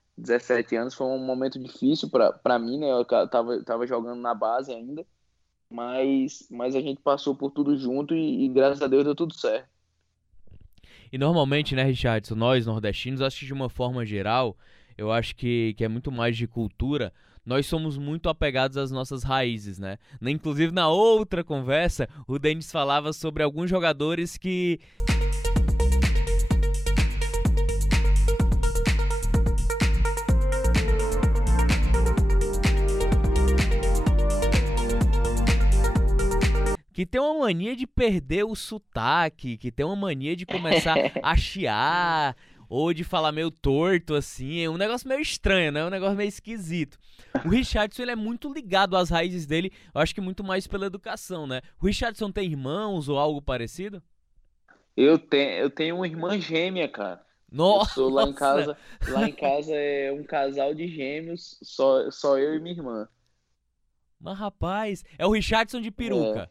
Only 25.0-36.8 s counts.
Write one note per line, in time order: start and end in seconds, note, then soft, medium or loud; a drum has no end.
25.09 25.13 A#4 loud
25.09 kick loud
25.09 clap loud
25.09 closed hi-hat soft
25.09 cabasa medium
25.21 25.27 A#4 medium
25.21 cabasa soft
25.33 open hi-hat loud
25.45 25.74 F1 medium
25.45 25.48 A#4 loud
25.45 closed hi-hat medium
25.45 cabasa medium
25.56 25.62 A#4 medium
25.56 kick loud
25.56 closed hi-hat medium
25.56 cabasa medium
25.68 kick medium
25.68 cabasa soft
25.80 26.09 C2 medium
25.80 25.84 A#4 loud
25.80 open hi-hat loud
25.92 25.98 A#4 medium
25.92 closed hi-hat medium
25.92 cabasa medium
26.03 kick loud
26.03 clap loud
26.03 closed hi-hat soft
26.03 cabasa medium
26.15 26.45 F1 loud
26.15 26.19 A#4 medium
26.15 cabasa soft
26.27 26.33 A#4 medium
26.27 open hi-hat loud
26.39 closed hi-hat medium
26.39 cabasa medium
26.51 26.59 G1 loud
26.51 26.54 A#4 loud
26.51 kick loud
26.51 closed hi-hat medium
26.51 cabasa medium
26.63 26.69 A#4 medium
26.63 cabasa soft
26.74 open hi-hat loud
26.86 27.16 G1 medium
26.86 26.90 A#4 loud
26.86 closed hi-hat medium
26.86 cabasa medium
26.98 27.04 A#4 medium
26.98 kick loud
26.98 clap loud
26.98 closed hi-hat soft
26.98 cabasa medium
27.10 cabasa soft
27.21 27.25 A#4 loud
27.21 open hi-hat loud
27.34 27.41 F1 medium
27.34 27.40 A#4 medium
27.34 closed hi-hat medium
27.34 cabasa medium
27.45 kick loud
27.45 closed hi-hat medium
27.45 cabasa medium
27.57 27.61 A#4 loud
27.57 cabasa soft
27.69 27.98 G1 loud
27.69 27.75 A#4 medium
27.69 open hi-hat medium
27.81 closed hi-hat medium
27.81 cabasa medium
27.92 27.96 A#4 loud
27.92 kick loud
27.92 clap loud
27.92 closed hi-hat medium
27.92 cabasa medium
28.04 28.34 G1 loud
28.04 28.10 A#4 medium
28.04 cabasa soft
28.16 open hi-hat loud
28.28 28.32 A#4 loud
28.28 closed hi-hat medium
28.28 cabasa medium
28.40 28.69 D#1 medium
28.40 28.46 A#4 medium
28.40 kick loud
28.40 closed hi-hat medium
28.40 cabasa medium
28.52 kick medium
28.52 cabasa soft
28.63 28.67 A#4 loud
28.63 open hi-hat loud
28.75 28.83 D#1 medium
28.75 28.81 A#4 medium
28.75 closed hi-hat medium
28.75 cabasa medium
28.87 kick loud
28.87 clap loud
28.87 closed hi-hat medium
28.87 cabasa medium
28.99 29.03 A#4 loud
28.99 cabasa soft
29.10 29.17 A#4 medium
29.10 open hi-hat loud
29.23 29.52 D#1 medium
29.23 closed hi-hat medium
29.23 cabasa medium
29.34 29.38 A#4 loud
29.34 kick loud
29.34 closed hi-hat medium
29.34 cabasa medium
29.46 29.52 A#4 medium
29.46 kick medium
29.46 cabasa soft
29.58 29.66 D#1 loud
29.58 open hi-hat loud
29.70 29.73 A#4 loud
29.70 closed hi-hat medium
29.70 cabasa medium
29.81 29.88 A#4 medium
29.81 kick loud
29.81 clap loud
29.81 closed hi-hat medium
29.81 cabasa medium
29.93 30.01 A#1 loud
29.93 cabasa soft
30.05 30.09 A#4 loud
30.05 open hi-hat medium
30.17 30.23 A#4 medium
30.17 closed hi-hat medium
30.17 cabasa medium
30.28 30.37 A#1 medium
30.28 32.16 A#3 medium
30.28 32.16 D4 medium
30.28 32.16 A4 medium
30.28 30.35 A#4 medium
30.28 32.16 C5 medium
30.28 30.71 C5 loud
30.28 kick loud
30.28 closed hi-hat medium
30.28 cabasa medium
30.41 cabasa soft
30.52 30.56 A#4 loud
30.52 open hi-hat loud
30.64 30.94 A#1 loud
30.64 30.70 A#4 medium
30.64 closed hi-hat medium
30.64 cabasa medium
30.76 31.18 A4 loud
30.76 kick loud
30.76 clap loud
30.76 closed hi-hat medium
30.76 cabasa medium
30.88 30.92 A#4 loud
30.88 cabasa soft
30.99 31.06 A#4 medium
30.99 open hi-hat loud
31.12 31.19 F1 medium
31.12 closed hi-hat medium
31.12 cabasa medium
31.23 31.27 A#4 loud
31.23 kick loud
31.23 closed hi-hat medium
31.23 cabasa medium
31.35 31.41 A#4 medium
31.35 cabasa soft
31.47 31.76 A#1 loud
31.47 open hi-hat loud
31.59 31.62 A#4 loud
31.59 closed hi-hat medium
31.59 cabasa medium
31.70 31.77 A#4 medium
31.70 kick loud
31.70 clap loud
31.70 closed hi-hat medium
31.70 cabasa medium
31.82 32.12 A#1 loud
31.82 cabasa soft
31.94 33.97 G4 loud
31.94 31.98 A#4 loud
31.94 open hi-hat loud
32.06 32.12 A#4 medium
32.06 closed hi-hat medium
32.06 cabasa medium
32.17 32.47 F1 medium
32.17 36.75 G3 medium
32.17 34.05 D#4 medium
32.17 35.92 F4 medium
32.17 34.05 A#4 medium
32.17 kick loud
32.17 closed hi-hat medium
32.17 cabasa medium
32.30 32.33 A#4 loud
32.30 cabasa soft
32.41 32.48 A#4 medium
32.41 open hi-hat loud
32.53 32.61 F1 medium
32.53 closed hi-hat medium
32.53 cabasa medium
32.65 32.69 A#4 loud
32.65 kick loud
32.65 clap loud
32.65 closed hi-hat soft
32.65 cabasa medium
32.77 32.83 A#4 medium
32.77 cabasa soft
32.88 open hi-hat loud
33.00 33.30 F1 loud
33.00 33.04 A#4 loud
33.00 closed hi-hat medium
33.00 cabasa medium
33.12 33.18 A#4 medium
33.12 kick loud
33.12 closed hi-hat medium
33.12 cabasa medium
33.24 kick medium
33.24 cabasa soft
33.36 33.65 C2 medium
33.36 33.39 A#4 loud
33.36 open hi-hat loud
33.48 33.54 A#4 medium
33.48 closed hi-hat medium
33.48 cabasa medium
33.59 kick loud
33.59 clap loud
33.59 closed hi-hat medium
33.59 cabasa medium
33.71 34.01 F1 medium
33.71 33.75 A#4 medium
33.71 cabasa soft
33.83 33.89 A#4 medium
33.83 open hi-hat loud
33.95 closed hi-hat medium
33.95 cabasa medium
34.06 34.15 G1 loud
34.06 35.94 A#3 medium
34.06 34.10 A#4 medium
34.06 34.55 D5 loud
34.06 35.94 A5 medium
34.06 kick loud
34.06 closed hi-hat medium
34.06 cabasa medium
34.19 34.25 A#4 medium
34.19 cabasa soft
34.30 open hi-hat loud
34.42 34.72 G1 loud
34.42 34.46 A#4 loud
34.42 closed hi-hat medium
34.42 cabasa medium
34.54 34.60 A#4 medium
34.54 34.96 A#4 medium
34.54 kick loud
34.54 clap loud
34.54 closed hi-hat soft
34.54 cabasa medium
34.66 cabasa soft
34.77 34.81 A#4 loud
34.77 open hi-hat loud
34.89 34.97 F1 medium
34.89 34.96 A#4 medium
34.89 closed hi-hat medium
34.89 cabasa medium
35.01 kick loud
35.01 closed hi-hat medium
35.01 cabasa medium
35.13 35.17 A#4 loud
35.13 cabasa soft
35.25 35.54 G1 loud
35.25 35.31 A#4 medium
35.25 open hi-hat loud
35.37 closed hi-hat medium
35.37 cabasa medium
35.48 35.52 A#4 loud
35.48 kick loud
35.48 clap loud
35.48 closed hi-hat medium
35.48 cabasa medium
35.60 35.90 G1 loud
35.60 35.66 A#4 medium
35.60 cabasa soft
35.72 36.75 G4 loud
35.72 open hi-hat loud
35.84 35.88 A#4 loud
35.84 closed hi-hat medium
35.84 cabasa medium
35.95 36.25 D#1 medium
35.95 36.75 D4 medium
35.95 36.75 D#4 medium
35.95 36.02 A#4 medium
35.95 36.75 A#4 medium
35.95 kick loud
35.95 closed hi-hat soft
35.95 cabasa medium
36.08 cabasa soft
36.19 36.23 A#4 loud
36.19 open hi-hat loud
36.31 36.39 D#1 medium
36.31 36.37 A#4 medium
36.31 closed hi-hat medium
36.31 cabasa medium
36.43 kick loud
36.43 clap loud
36.43 closed hi-hat soft
36.43 cabasa medium
36.55 36.58 A#4 loud
36.55 cabasa soft
36.66 36.73 A#4 medium
36.66 open hi-hat loud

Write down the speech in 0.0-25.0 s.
17 anos, foi um momento difícil para mim, né? Eu tava, tava jogando na base ainda, mas, mas a gente passou por tudo junto e, e graças a Deus deu tudo certo. E normalmente, né, Richardson, nós nordestinos, acho que de uma forma geral, eu acho que, que é muito mais de cultura. Nós somos muito apegados às nossas raízes, né? Inclusive, na outra conversa, o Denis falava sobre alguns jogadores que